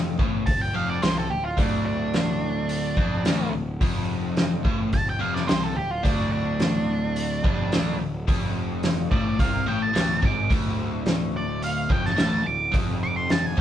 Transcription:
0.00 0.16 F1 medium
0.00 0.18 F2 loud
0.19 0.45 A1 medium
0.19 0.46 A2 medium
0.19 kick loud
0.46 0.73 D1 medium
0.46 0.69 D2 medium
0.46 0.60 A5 loud
0.46 kick medium
0.46 open hi-hat soft
0.61 0.75 G5 medium
0.74 1.01 F1 medium
0.74 1.01 F2 medium
0.74 0.90 F5 medium
0.90 1.02 D5 medium
1.02 1.28 C2 medium
1.02 1.29 C3 medium
1.02 1.16 C5 medium
1.02 snare loud
1.02 open hi-hat soft
1.18 1.30 A4 medium
1.30 1.56 D1 medium
1.30 1.53 D2 medium
1.30 1.44 G4 medium
1.44 1.59 F4 medium
1.57 2.94 D1 medium
1.57 2.96 D2 medium
1.57 1.85 D4 medium
1.57 kick medium
1.57 open hi-hat soft
1.86 3.49 D4 medium
2.14 snare medium
2.14 open hi-hat soft
2.69 open hi-hat soft
2.97 3.24 F1 medium
2.97 3.24 F2 medium
2.97 kick medium
3.25 3.51 D1 medium
3.25 3.52 D2 medium
3.25 snare loud
3.25 open hi-hat medium
3.53 3.79 D1 medium
3.53 3.76 D2 medium
3.81 4.61 F1 medium
3.81 4.64 F2 loud
3.81 kick loud
3.81 open hi-hat medium
4.37 snare medium
4.37 open hi-hat soft
4.64 4.91 A1 medium
4.64 4.92 A2 medium
4.64 kick medium
4.93 5.19 D1 medium
4.93 5.15 D2 medium
4.93 5.07 A5 loud
4.93 kick medium
4.93 open hi-hat soft
5.10 5.21 G5 medium
5.19 5.47 F1 medium
5.19 5.47 F2 medium
5.19 5.34 F5 medium
5.34 5.48 D5 medium
5.34 snare soft
5.47 5.75 C2 medium
5.47 5.75 C3 loud
5.47 5.63 C5 medium
5.47 snare loud
5.47 open hi-hat soft
5.63 5.76 A4 medium
5.75 6.03 D1 medium
5.75 5.98 D2 medium
5.75 5.91 G4 medium
5.91 6.03 F4 medium
6.03 7.40 D1 medium
6.03 7.42 D2 loud
6.03 6.31 D4 loud
6.03 kick medium
6.03 open hi-hat soft
6.32 7.96 D4 medium
6.60 snare medium
6.60 open hi-hat soft
7.16 open hi-hat soft
7.44 7.70 F1 medium
7.44 7.71 F2 medium
7.44 kick loud
7.72 7.98 D1 medium
7.72 7.99 D2 medium
7.72 snare loud
7.72 open hi-hat medium
7.99 8.25 D1 medium
7.99 8.22 D2 medium
8.27 9.08 F1 medium
8.27 9.10 F2 loud
8.27 kick loud
8.27 open hi-hat soft
8.83 snare loud
8.83 open hi-hat soft
9.11 9.37 A1 medium
9.11 9.39 A2 medium
9.11 9.38 D5 loud
9.11 kick medium
9.39 9.65 C2 medium
9.39 9.66 C3 medium
9.39 9.67 F5 medium
9.39 kick medium
9.39 open hi-hat soft
9.66 9.94 A1 medium
9.66 9.93 A2 medium
9.66 9.82 G5 medium
9.82 10.22 A5 medium
9.93 10.22 D1 medium
9.93 10.21 D2 medium
9.93 snare loud
9.93 open hi-hat medium
10.22 10.49 G#1 medium
10.22 10.49 G#2 medium
10.22 10.51 D6 medium
10.22 kick loud
10.50 11.86 D1 medium
10.50 11.89 D2 loud
10.50 kick loud
10.50 open hi-hat soft
11.06 snare loud
11.06 open hi-hat soft
11.37 11.63 D5 medium
11.62 11.90 F5 medium
11.62 open hi-hat soft
11.89 12.16 F1 medium
11.89 12.16 F2 medium
11.89 12.06 G5 loud
11.89 kick medium
12.05 12.46 A5 medium
12.05 snare soft
12.16 12.44 D1 medium
12.16 12.42 D2 medium
12.16 snare loud
12.16 open hi-hat soft
12.43 12.72 D1 medium
12.43 12.67 D2 medium
12.43 12.74 D6 medium
12.72 13.54 F1 medium
12.72 13.56 F2 loud
12.72 kick loud
12.72 open hi-hat soft
13.03 13.16 D6 loud
13.16 13.31 C6 medium
13.30 13.46 A5 medium
13.30 snare loud
13.30 open hi-hat soft
13.46 13.59 G#5 medium
13.57 13.61 A2 medium

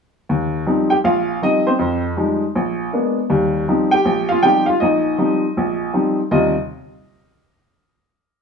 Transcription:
0.29 0.61 D#2 medium
0.66 0.92 F3 soft
0.66 0.92 G3 soft
0.66 0.92 C4 soft
0.66 0.92 D#4 medium
0.90 0.97 G4 medium
0.90 0.95 G5 medium
1.04 1.37 A#1 medium
1.04 1.40 F4 medium
1.04 1.40 F5 medium
1.42 1.67 F3 soft
1.42 1.67 G3 soft
1.42 1.67 C4 soft
1.42 1.68 D#4 soft
1.42 1.67 D#5 medium
1.67 2.02 C4 medium
1.67 2.01 C5 medium
1.79 2.12 F2 medium
2.17 2.42 F3 soft
2.17 2.42 G3 soft
2.17 2.43 G#3 soft
2.17 2.43 D#4 soft
2.55 2.88 A#1 medium
2.93 3.18 G#3 soft
2.93 3.18 A#3 soft
2.93 3.18 B3 soft
2.93 3.18 D4 soft
3.30 3.62 D#2 medium
3.30 3.62 G3 medium
3.68 3.93 F3 soft
3.68 3.94 G3 soft
3.68 3.94 C4 soft
3.68 3.94 D#4 soft
3.91 4.28 G4 medium
3.91 4.27 G5 medium
4.05 4.38 A#1 medium
4.29 4.44 F4 medium
4.29 4.43 F5 medium
4.42 4.68 F3 soft
4.42 4.68 G3 soft
4.42 4.68 C4 soft
4.42 4.69 D#4 soft
4.42 4.67 G4 medium
4.42 4.65 G5 loud
4.66 4.81 F4 medium
4.66 4.79 F5 medium
4.80 5.14 A#1 medium
4.80 5.18 D#4 medium
4.80 6.13 D#5 medium
5.18 5.44 F3 soft
5.18 5.44 G3 soft
5.18 5.44 C4 soft
5.18 5.44 D#4 soft
5.57 5.89 A#1 medium
5.94 6.19 F3 soft
5.94 6.19 G3 soft
5.94 6.19 C4 soft
5.94 6.19 D#4 soft
6.31 6.53 D#2 medium
6.31 6.53 C3 soft
6.31 6.53 G3 medium
6.31 6.53 F4 medium
6.31 6.54 D#5 medium

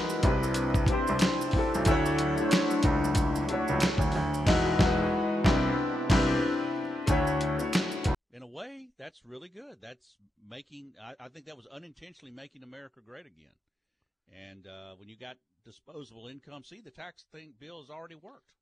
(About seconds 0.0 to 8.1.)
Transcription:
0.00 0.23 E3 medium
0.00 0.23 G#3 medium
0.00 0.23 D#4 medium
0.00 0.23 E4 medium
0.00 0.22 F#4 medium
0.00 0.25 F#4 medium
0.00 0.25 A#4 medium
0.00 0.26 B4 medium
0.00 0.23 D#5 medium
0.10 maracas medium
0.22 0.82 C2 loud
0.22 1.84 C3 medium
0.22 0.83 C4 medium
0.22 1.85 C4 medium
0.22 1.84 D4 medium
0.22 0.83 D4 medium
0.22 4.43 E4 medium
0.22 0.84 E4 medium
0.22 0.84 G4 medium
0.22 kick loud
0.22 closed hi-hat medium
0.27 0.85 B4 medium
0.43 maracas soft
0.54 closed hi-hat medium
0.54 maracas medium
0.74 kick medium
0.74 maracas medium
0.86 0.95 C2 soft
0.86 1.48 C4 medium
0.86 1.49 D4 medium
0.86 1.49 E4 medium
0.86 kick medium
0.86 closed hi-hat medium
0.92 1.50 G4 medium
0.92 1.51 C5 loud
1.07 1.21 C2 medium
1.07 maracas soft
1.19 finger snap medium
1.19 snare loud
1.19 closed hi-hat medium
1.19 maracas medium
1.41 maracas soft
1.51 1.61 B1 soft
1.51 1.83 C4 medium
1.51 1.84 D4 medium
1.51 kick medium
1.51 open hi-hat soft
1.56 1.85 E4 medium
1.56 1.85 G4 medium
1.56 1.86 A4 medium
1.74 1.86 B1 medium
1.74 maracas soft
1.85 2.33 D2 loud
1.85 4.45 F#3 medium
1.85 2.32 A3 loud
1.85 4.44 D4 medium
1.85 2.33 D4 loud
1.85 2.33 E4 loud
1.85 4.45 C#5 medium
1.85 kick loud
1.85 closed hi-hat medium
1.85 maracas medium
1.90 2.34 F#4 loud
1.90 2.35 C#5 loud
2.06 maracas medium
2.19 closed hi-hat medium
2.37 3.39 A3 medium
2.37 3.40 D4 medium
2.37 3.41 E4 medium
2.37 maracas soft
2.41 3.41 F#4 medium
2.41 2.45 C5 medium
2.49 3.45 C#5 medium
2.49 finger snap medium
2.49 closed hi-hat medium
2.49 maracas medium
2.53 snare loud
2.71 maracas soft
2.83 3.43 C#2 loud
2.83 kick medium
2.83 closed hi-hat medium
3.04 maracas soft
3.15 kick medium
3.15 closed hi-hat medium
3.15 maracas medium
3.35 maracas medium
3.48 4.47 A3 medium
3.48 4.47 D4 medium
3.48 4.48 E4 medium
3.48 4.48 F#4 medium
3.48 closed hi-hat medium
3.53 4.49 C#5 medium
3.68 3.81 C#2 medium
3.68 maracas medium
3.80 finger snap medium
3.80 snare loud
3.80 closed hi-hat medium
3.80 maracas medium
3.98 4.12 D2 medium
3.98 kick medium
3.98 maracas soft
4.12 4.48 D2 medium
4.12 open hi-hat soft
4.34 maracas soft
4.46 4.71 E1 loud
4.46 5.44 E3 medium
4.46 4.70 G#3 loud
4.46 5.44 G#3 medium
4.46 4.70 D#4 loud
4.46 5.44 D#4 medium
4.46 4.71 E4 loud
4.46 5.44 F#4 medium
4.46 4.72 F#4 loud
4.46 kick loud
4.46 snare medium
4.46 crash medium
4.51 4.73 B4 medium
4.79 5.03 E1 loud
4.79 5.02 G#3 loud
4.79 5.03 D#4 loud
4.79 5.03 E4 loud
4.79 5.04 F#4 loud
4.79 kick loud
4.79 snare loud
4.83 5.05 B4 loud
5.44 5.68 C2 loud
5.44 7.06 C3 medium
5.44 7.06 B3 medium
5.44 5.67 C4 medium
5.44 5.68 D4 medium
5.44 7.07 D4 medium
5.44 7.07 E4 medium
5.44 5.69 E4 medium
5.44 5.69 G4 medium
5.44 kick loud
5.44 snare loud
5.48 5.70 B4 medium
6.09 6.34 C2 loud
6.09 6.33 C4 loud
6.09 6.34 D4 loud
6.09 6.34 E4 loud
6.09 6.35 G4 loud
6.09 kick loud
6.09 snare loud
6.09 crash medium
6.14 6.36 B4 loud
7.06 7.55 D2 medium
7.06 7.53 A3 loud
7.06 7.54 D4 medium
7.06 7.54 E4 medium
7.06 7.55 F#4 medium
7.06 kick loud
7.06 closed hi-hat medium
7.06 maracas medium
7.11 7.56 C#5 loud
7.27 maracas soft
7.41 closed hi-hat medium
7.58 8.01 A3 medium
7.58 8.02 D4 medium
7.58 8.02 E4 medium
7.58 8.03 F#4 medium
7.58 maracas soft
7.62 8.03 C#5 medium
7.73 finger snap medium
7.73 snare loud
7.73 closed hi-hat medium
7.73 maracas medium
7.92 maracas soft
8.04 8.15 C#2 medium
8.04 8.15 A3 medium
8.04 8.15 D4 medium
8.04 8.15 E4 medium
8.04 8.15 F#4 medium
8.04 kick medium
8.04 closed hi-hat medium
8.09 8.15 C#5 medium

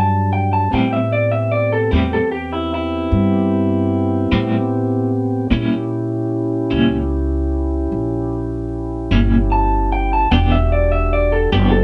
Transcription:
0.00 0.69 G2 medium
0.00 0.68 F#3 medium
0.00 0.68 G3 medium
0.00 0.68 D4 medium
0.00 0.31 A5 medium
0.33 0.52 G5 medium
0.53 0.72 A5 medium
0.71 0.96 A2 medium
0.71 1.89 A2 medium
0.71 0.97 G3 medium
0.71 5.47 B3 medium
0.71 5.47 C4 medium
0.71 0.97 C4 medium
0.71 0.97 E4 medium
0.71 5.47 G4 medium
0.71 0.92 G5 medium
0.93 1.12 E5 medium
1.12 1.32 D5 medium
1.32 1.51 E5 medium
1.51 1.71 D5 medium
1.72 1.92 A4 medium
1.91 3.08 E2 medium
1.91 2.17 A2 soft
1.91 2.17 G3 medium
1.91 2.16 C4 medium
1.91 2.16 E4 medium
1.91 2.12 G4 medium
2.13 2.31 A4 medium
2.32 2.51 G4 medium
2.53 2.72 E4 medium
2.74 5.09 E4 medium
3.12 4.28 G2 medium
4.32 5.48 A2 medium
4.32 4.57 A2 medium
4.32 4.56 G3 medium
4.32 4.56 C4 medium
4.32 4.56 E4 medium
5.50 5.75 A#2 medium
5.50 6.68 A#2 medium
5.50 5.76 G3 medium
5.50 10.28 C#4 medium
5.50 5.76 C#4 medium
5.50 10.28 E4 medium
5.50 5.76 E4 medium
5.50 10.28 G4 medium
6.71 7.88 C#2 medium
6.71 6.96 A#2 medium
6.71 6.96 G3 medium
6.71 6.96 C#4 medium
6.71 6.95 E4 medium
7.92 9.09 A#1 medium
9.11 10.28 G1 medium
9.11 9.37 A#2 medium
9.11 9.36 G3 medium
9.11 9.36 C#4 medium
9.11 9.36 E4 medium
9.52 9.91 A5 medium
9.92 10.12 G5 medium
10.13 10.31 A5 medium
10.31 11.49 E1 medium
10.31 10.56 E3 medium
10.31 10.56 B3 medium
10.31 10.57 D4 medium
10.31 11.83 D4 medium
10.31 11.83 F#4 medium
10.31 11.83 G4 medium
10.31 10.57 G4 medium
10.31 10.51 G5 medium
10.52 10.72 E5 medium
10.72 10.92 D5 medium
10.92 11.12 E5 medium
11.13 11.32 D5 medium
11.32 11.52 A4 medium
11.52 11.83 F#1 medium
11.52 11.78 E3 medium
11.52 11.78 B3 medium
11.52 11.78 D4 medium
11.52 11.71 G4 medium
11.52 11.77 G4 medium
11.71 11.83 A4 medium

